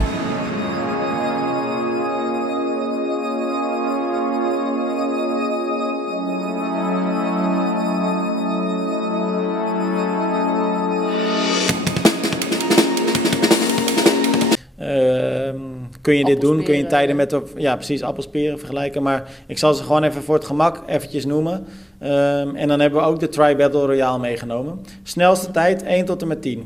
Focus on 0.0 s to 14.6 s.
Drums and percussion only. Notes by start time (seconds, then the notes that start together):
11.69 kick, ride
11.87 kick, ride
11.97 kick
12.05 snare, ride
12.23 snare, ride
12.33 kick
12.41 ride
12.51 snare
12.60 ride
12.70 snare
12.78 snare, ride
12.97 ride
13.07 snare
13.15 kick, ride
13.24 snare
13.33 kick, ride
13.42 snare
13.51 snare, open hi-hat
13.60 snare
13.69 ride
13.78 kick
13.88 ride
13.97 snare
14.06 snare, ride
14.24 ride
14.34 kick
14.41 kick, ride
14.51 snare